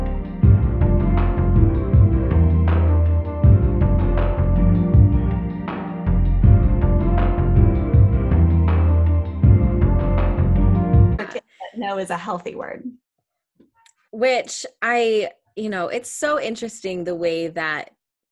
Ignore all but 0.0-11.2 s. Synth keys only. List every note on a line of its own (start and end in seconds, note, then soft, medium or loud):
0.00 0.36 F3 medium
0.00 0.36 G3 medium
0.00 0.37 A#3 medium
0.00 0.37 D4 loud
0.42 1.48 G3 medium
0.42 1.48 A3 medium
0.42 1.49 C4 medium
0.42 1.49 D4 medium
0.42 1.49 F4 medium
1.54 3.35 G3 medium
1.54 3.36 A#3 medium
1.54 3.36 C4 medium
1.54 3.36 D4 medium
1.54 3.37 E4 loud
3.42 4.48 G3 medium
3.42 4.48 A3 medium
3.42 4.49 C4 medium
3.42 4.49 D4 medium
3.42 4.49 F4 medium
4.55 6.36 F3 medium
4.55 6.36 G3 medium
4.55 6.37 A#3 medium
4.55 6.37 D4 loud
6.43 7.48 G3 medium
6.43 7.49 A3 medium
6.43 7.49 C4 medium
6.43 7.49 D4 medium
6.43 7.50 F4 medium
7.55 9.36 G3 medium
7.55 9.36 A#3 medium
7.55 9.36 C4 medium
7.55 9.37 D4 medium
7.55 9.37 E4 loud
9.42 10.48 G3 medium
9.42 10.48 A3 medium
9.42 10.49 C4 medium
9.42 10.49 D4 medium
9.42 10.49 F4 medium
10.55 11.19 F3 medium
10.55 11.19 G3 medium
10.55 11.19 A#3 medium
10.55 11.19 D4 loud